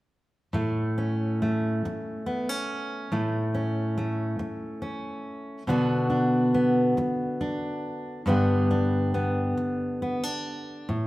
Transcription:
0.53 A2 A3
0.98 C#4
1.42 A3
1.85 muted steel-string acoustic guitar stroke
2.26 B3
2.49 C#4
3.12 A2 A3
3.54 C#4
3.98 A3
4.39 muted steel-string acoustic guitar stroke
4.82 C#4
5.67 B2 D3 B3 D4 F#4
6.10 D4
6.54 B3
6.97 muted steel-string acoustic guitar stroke
7.41 D4
8.26 G2 D3 B3 D4 G4
8.71 D4
9.14 B3
9.57 muted steel-string acoustic guitar stroke
10.02 B3
10.23 D4
10.89 A2

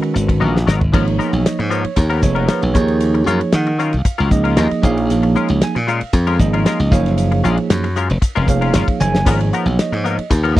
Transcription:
Already playing: D#3 G#3 C#4 F#4 B4
0.02 muted clean electric guitar stroke, ride
0.14 G#1, muted clean electric guitar stroke, hi-hat pedal
0.28 muted clean electric guitar stroke, kick, ride
0.40 A#1 F#3 B3 D#4 A#4, high tom
0.57 snare
0.66 G#1 F#3 B3 D#4 A#4, snare, hi-hat pedal
0.81 muted clean electric guitar stroke, floor tom
0.92 G#1 F3 A#3 B3 D#4 G#4 A#4 C#5, kick, crash
1.07 muted clean electric guitar stroke, ride
1.19 F3 B3 D#4 G#4 A#4, hi-hat pedal
1.32 B1, muted clean electric guitar stroke, ride
1.46 D#5, snare, hi-hat pedal, ride
1.59 G#2, muted clean electric guitar stroke, ride
1.70 F3 B3 D#4 A#4 C#5, hi-hat pedal
1.84 muted clean electric guitar stroke, muted slap bass stroke, ride
1.96 D#2, muted clean electric guitar stroke, kick, hi-hat pedal, ride
2.10 F3 B3 D#4 A#4, ride
2.22 F1 F3 A#3 D#4 G#4 C#5, muted clean electric guitar stroke, kick, hi-hat pedal
2.35 B3 D#4 A#4, ride
2.48 F3 B3 D#4 A#4 B4, snare, hi-hat pedal, ride
2.62 B1, muted clean electric guitar stroke, ride
2.74 D#2 F3 A#3 D#4 G#4 C#5, muted clean electric guitar stroke, kick, hi-hat pedal
2.88 ride
3.00 hi-hat pedal, ride
3.14 muted clean electric guitar stroke, ride
3.26 F#2 F#3 C#4 F4 A#4 C#5, hi-hat pedal
3.41 muted clean electric guitar stroke, ride
3.52 D#3 F#5, snare, hi-hat pedal, ride
3.67 muted clean electric guitar stroke, ride
3.79 F#3 C#4 F4 A#4 F5, snare, hi-hat pedal
3.93 C#2, muted clean electric guitar stroke, ride
4.05 muted clean electric guitar stroke, kick, hi-hat pedal, ride
4.18 C#2 F#3 C#4 F4 A#4, ride
4.30 F3 A#3 D#4 G#4 D#5, muted clean electric guitar stroke, kick, hi-hat pedal
4.44 C#4 F4 A#4, ride
4.56 D#2 F#3 C#4 F4 A#4 D#5, snare, hi-hat pedal, ride
4.71 muted clean electric guitar stroke, muted slap bass stroke, snare, ride
4.82 A#1 F3 A#3 D#4 G#4 C#5 F5, muted clean electric guitar stroke, kick, hi-hat pedal
4.97 ride
5.10 A#1, hi-hat pedal, ride
5.23 muted clean electric guitar stroke, ride
5.35 G#3 C#4 F4 A#4 C#5, hi-hat pedal
5.48 C#2, muted clean electric guitar stroke, ride
5.61 G#5, snare, hi-hat pedal, ride
5.75 A#2, muted clean electric guitar stroke, snare, ride
5.87 G#3 C#4 F4 A#4 F5, snare, hi-hat pedal
6.01 muted clean electric guitar stroke, muted slap bass stroke, ride
6.13 F2, muted clean electric guitar stroke, kick, hi-hat pedal, ride
6.27 G#3 C#4 F4 A#4, ride
6.39 G#1 F3 A#3 D#4 G#4 D#5, muted clean electric guitar stroke, kick, hi-hat pedal
6.53 C#4 F4 A#4, ride
6.65 G#3 C#4 F4 A#4 D#5, snare, hi-hat pedal, ride
6.80 C#2, muted clean electric guitar stroke, snare, ride
6.91 F#1 F3 A#3 D#4 G#4 C#5 F5, muted clean electric guitar stroke, kick, snare, hi-hat pedal
7.06 snare, ride
7.18 hi-hat pedal, ride
7.32 muted clean electric guitar stroke, ride
7.44 A#1 G#3 C#4 F4 A#4, hi-hat pedal
7.58 ride
7.70 F#2, snare, hi-hat pedal, ride
7.84 muted clean electric guitar stroke, snare, ride
7.96 G#3 C#4 F4 A#4, hi-hat pedal
8.09 F1, muted clean electric guitar stroke, ride
8.22 muted clean electric guitar stroke, kick, hi-hat pedal, ride
8.35 F1 G#3 C#4 F4 A#4, ride
8.47 F3 A#3 D#4 G#4 C#5 F5, muted clean electric guitar stroke, kick, hi-hat pedal
8.61 C#4 F4 A#4, ride
8.74 F#1 G#3 C#4 F4 A#4, snare, hi-hat pedal, ride
8.88 muted clean electric guitar stroke, kick, ride
9.00 F#1 G#5, muted clean electric guitar stroke, hi-hat pedal, high tom
9.15 snare
9.25 G#1 F3 A#3 B3 D#4 G#4 A#4 C#5, kick, hi-hat pedal, ride, splash
9.41 muted clean electric guitar stroke, ride
9.53 F3 B3 D#4 A#4 F#5, hi-hat pedal
9.66 B1, muted clean electric guitar stroke, ride
9.79 D#5, snare, hi-hat pedal, ride
9.92 G#2, muted clean electric guitar stroke, ride
10.04 F3 B3 D#4 A#4, snare, hi-hat pedal
10.18 muted clean electric guitar stroke, muted slap bass stroke, ride
10.30 D#2, muted clean electric guitar stroke, kick, hi-hat pedal, ride
10.44 F3 B3 D#4 A#4, ride
10.55 F3 A#3 D#4, muted clean electric guitar stroke

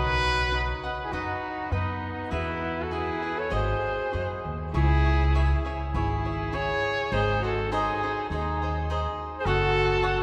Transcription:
Already playing: B1 D#4 F#4 B4 D#5 F#5
0.52 D#4 B4 D#5 F#5
0.83 B4 D#5 F#5
1.04 E4 G#4
1.12 F#2 D#4 F#4 B4 D#5 F#5
1.71 F#2 B3 D#4 B4 D#5 F#5
2.31 E2 B3 E4 F#4 G#4 B4 E5
2.81 F#4 A4
2.91 E4 F#4 G#4 B4 E5
3.22 G#4 B4 E5
3.37 A4 C#5
3.50 G#1 F#4 G#4 C5 D#5
3.55 C5
4.11 F#2 F#4 G#4 C5 D#5
4.45 D#2
4.74 C#2 E4 G#4 C#5 E5
5.04 G#4 C#5 E5
5.35 E4 G#4 C#5 E5
5.65 G#4 C#5 E5
5.94 G#1 E4 G#4 C#5 E5
6.25 G#4 C#5 E5
6.52 E4 G#4 C#5 E5
7.12 G#1 D#4 G#4 C5 D#5
7.42 F#4 G#4 A4 C5 D#5
7.71 D#4 G#4 C5 D#5
8.03 G#4 C5 D#5
8.30 D#2 D#4 G#4 C5 D#5
8.62 G#4 C5 D#5
8.90 D#4 G#4 C5 D#5
9.39 G#4 C5
9.45 F#1 F#4 A4 C#5 F#5
9.76 A4 C#5 F#5
10.02 F#4 A4 C#5 F#5

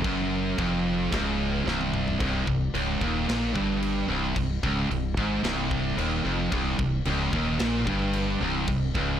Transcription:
0.04 F#1 F#2, kick, china
0.58 F1 F2, kick, china
1.12 C#1 C#2, kick, snare, china
1.65 C1 C2, snare
1.81 high tom
1.94 mid tom
2.08 floor tom
2.20 C1 C2, kick, crash
2.47 C1 C2, kick
2.73 C#1 C#2, crash
3.01 D#1 D#2, kick
3.28 A#1 A#2, snare, crash
3.55 G1 G2, kick
3.82 crash
4.08 C1 C2
4.36 C1 C2, kick, crash
4.63 C#1 C#2, kick
4.89 C1 C2, crash
5.17 G#1 G#2, kick
5.43 C1 C2, snare, crash
5.71 kick
5.97 D#1 D#2, crash
6.25 F1 F2
6.51 C1 C2, kick, crash
6.79 C1 C2, kick
7.05 C#1 C#2, crash
7.33 D#1 D#2, kick
7.59 A#1 A#2, snare, crash
7.87 G1 G2, kick
8.13 crash
8.40 C1 C2
8.67 C1 C2, kick, crash
8.95 C#1 C#2, kick

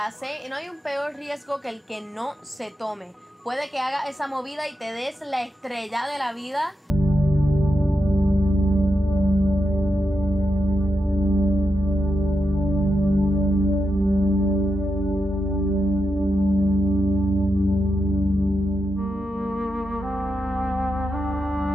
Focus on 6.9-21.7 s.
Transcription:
Already playing: G1 D2 G3 D4 A5
18.90 D2 G3 A#3
18.94 G1 G3
20.02 C4
20.71 A5
21.04 D5
21.14 D4

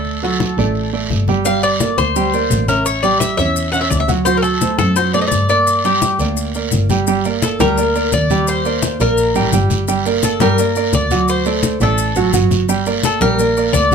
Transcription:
Already playing: D2 A3 A4 D5
0.05 high conga, long guiro
0.23 F#3 F#4 A4 F#5, high conga
0.40 high conga, short guiro
0.58 A1 A3 A4 D5, short guiro
0.75 high conga, long guiro
0.93 A3 A4 D5, high conga
1.10 G1, high conga, short guiro
1.28 G3 G4 G5, high conga, short guiro
1.45 G3 G4 F5 G5, high conga, long guiro, maracas
1.63 D5, high conga, maracas
1.80 A#3 A#4 D5, high conga, short guiro, maracas
1.98 D2 C5, high conga, short guiro, maracas
2.16 G3 G4 G5, high conga, long guiro, maracas
2.33 A#3 A#4 D5, high conga, maracas
2.51 A1, high conga, short guiro, maracas
2.68 C#4 A#4 C#5 E5, high conga, short guiro, maracas
2.86 C#5, high conga, long guiro, maracas
3.03 G3 G4 D5 G5, high conga, maracas
3.20 E5, high conga, short guiro, maracas
3.37 E2 C#4 C#5 E5, short guiro, maracas
3.56 high conga, long guiro, maracas
3.72 C#4 C#5 E5 F#5, high conga, maracas
3.81 E5
3.90 D2 D5, high conga, short guiro, maracas
4.00 E5
4.08 F#3 F#4 F#5, high conga, short guiro, maracas
4.25 F#3 F#4 C5 F#5, high conga, long guiro, maracas
4.37 A#4
4.42 A4, high conga, maracas
4.61 A3 A4 C5, high conga, short guiro, maracas
4.79 F#2 A4, high conga, short guiro, maracas
4.96 F#3 F#4 C5 F#5, high conga, long guiro, maracas
5.14 A3 A4 C5 D5, high conga, maracas
5.21 D#5
5.27 D5
5.32 G2, high conga, short guiro, maracas
5.49 A#3 A#4 D5, short guiro, maracas
5.67 high conga, long guiro, maracas
5.84 G3 G4 G5, high conga, maracas
6.02 high conga, short guiro, maracas
6.19 D2 A#3 A#4 D5, short guiro, maracas
6.37 high conga, long guiro, maracas
6.54 A#3 A#4 D5, high conga, maracas
6.72 G1, high conga, short guiro, maracas
6.89 G3 G4 G5, high conga, short guiro, maracas
7.07 G3 G4 G5, high conga, long guiro, maracas
7.25 A#3 A#4 D5, high conga, maracas
7.42 A4, high conga, short guiro, maracas
7.60 D2 G3 G4 A#4 G5, high conga, short guiro, maracas
7.77 A#3 A#4 D5, high conga, long guiro, maracas
7.95 A#3 A#4 D5, high conga, maracas
8.12 D#2 D5, high conga, short guiro, maracas
8.30 G3 G4 G5, high conga, short guiro, maracas
8.47 C5, high conga, long guiro, maracas
8.65 A#3 A#4 D5, high conga, maracas
8.82 high conga, short guiro, maracas
9.00 A#1 A#3 A#4 D5, short guiro, maracas
9.18 high conga, long guiro, maracas
9.35 A1 G3 G4 G5, high conga, maracas
9.53 G1 G3 G4 G5, high conga, short guiro, maracas
9.70 high conga, short guiro, maracas
9.88 G3 G4 G5, high conga, long guiro, maracas
10.05 A#3 A#4 D5, high conga, maracas
10.23 A4, high conga, short guiro, maracas
10.40 G2 G3 G4 A#4 G5, high conga, short guiro, maracas
10.58 A#3 A#4 D5, high conga, long guiro, maracas
10.75 A#3 A#4 D5, high conga, maracas
10.93 D2 D5, high conga, short guiro, maracas
11.11 F#3 F#4 F#5, high conga, short guiro, maracas
11.28 C5, high conga, long guiro, maracas
11.45 A3 A4 D5, high conga, maracas
11.63 high conga, short guiro, maracas
11.80 A1 A3 A4 D5, short guiro, maracas
11.98 high conga, long guiro, maracas
12.16 A1 F#3 F#4 F#5, high conga, maracas
12.33 G1 F#3 F#4 F#5, high conga, short guiro, maracas
12.51 high conga, short guiro, maracas
12.68 G3 G4 G5, high conga, long guiro, maracas
12.86 A#3 A#4 D5, high conga, maracas
13.03 A4, high conga, short guiro, maracas
13.21 A#1 G3 G4 A#4 G5, high conga, short guiro, maracas
13.39 A#3 A#4 D5, high conga, long guiro, maracas
13.56 A#3 A#4 D5, high conga, maracas
13.73 D2 D5, high conga, short guiro, maracas
13.91 high conga

